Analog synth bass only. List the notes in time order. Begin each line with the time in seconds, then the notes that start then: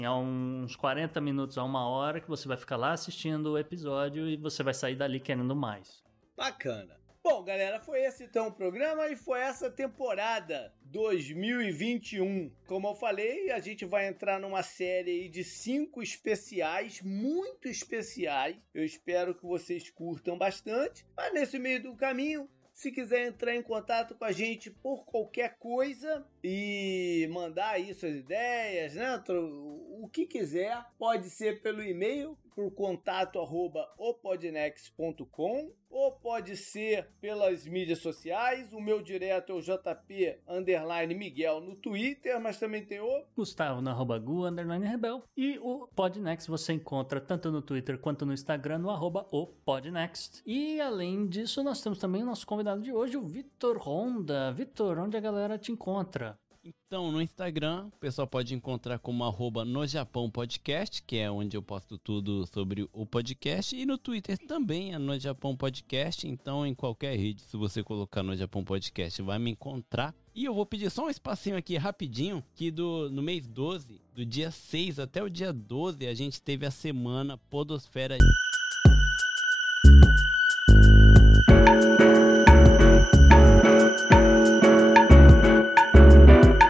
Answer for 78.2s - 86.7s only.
78.20 E1
79.84 C#2
80.68 G#1
81.49 F#1
82.47 C#2
82.80 F#1
83.14 C#2
83.46 F#1
85.11 C#2
85.94 C#2